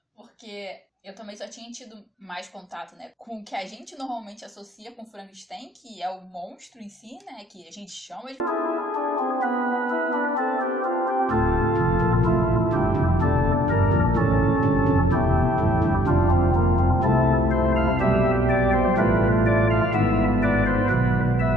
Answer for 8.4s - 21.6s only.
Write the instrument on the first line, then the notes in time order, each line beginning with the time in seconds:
pipe organ
8.48 E4 G#4
8.95 D4
9.19 C4
9.42 B3 B4
9.90 E4
10.14 D4
10.38 C4 A4
10.61 G4
10.85 F4
11.08 G4
11.31 D1 D2 F4 A4
11.77 F1 F2
12.01 A#1 A#2
12.25 A1 A2 E4 F4
12.73 G1 G2 G4
12.97 F1 F2
13.21 E1 E2 D4 A4
13.70 G1 G2 A#4
13.93 A#1 A#2
14.16 A1 A2 C#4 A4
14.64 G1 G2
14.88 F1 F2
15.12 E1 E2 E4 G4
15.60 A1 A2
15.84 G1 G2
16.07 F1 F2 D4 F4
16.31 C4
16.55 A#3
16.79 C4
17.03 C2 C3 A3 E4 A4
17.51 C5
17.76 F5
18.01 B1 B2 G3 G4 E5
18.50 D5
18.73 C5
18.97 A1 A2 A3 F4 B4
19.46 D5
19.71 F5
19.94 G#1 G#2 B3 E4 E5
20.43 B4 D5
20.67 C5
20.90 B1 B2 B4
21.40 E5